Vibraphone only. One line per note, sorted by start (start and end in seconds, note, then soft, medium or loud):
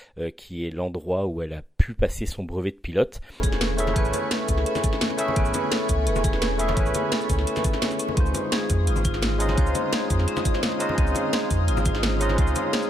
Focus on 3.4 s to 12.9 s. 3.40 3.43 G#4 medium
3.40 3.60 G#4 loud
3.40 4.31 A4 loud
3.78 3.88 C#5 medium
3.96 4.12 B4 loud
4.31 4.48 A4 loud
4.66 4.83 C#4 medium
4.84 5.00 A4 medium
5.19 5.28 C#4 medium
5.36 5.46 B3 medium
5.71 5.88 A4 loud
6.07 6.16 G#4 medium
6.24 6.41 G#4 loud
6.59 6.69 C#5 medium
6.77 6.93 B4 loud
7.12 7.29 A4 loud
7.47 7.64 C#4 medium
7.64 7.81 A4 medium
7.99 8.09 C#4 medium
8.17 8.27 C4 medium
8.52 8.69 G#4 loud
8.87 8.97 F4 medium
9.05 9.22 F4 loud
9.40 9.50 C#5 medium
9.57 9.73 C5 loud
9.93 10.09 G#4 loud
10.28 10.44 C#4 medium
10.45 10.62 G#4 medium
10.81 10.90 C#4 medium
10.98 11.08 C4 medium
11.33 11.50 G#4 loud
11.68 11.78 F4 medium
11.86 12.02 F4 loud
12.21 12.30 C#5 medium
12.38 12.54 C5 loud
12.73 12.90 G#4 loud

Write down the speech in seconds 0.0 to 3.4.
euh, qui est l'endroit où elle a pu passer son brevet de pilote,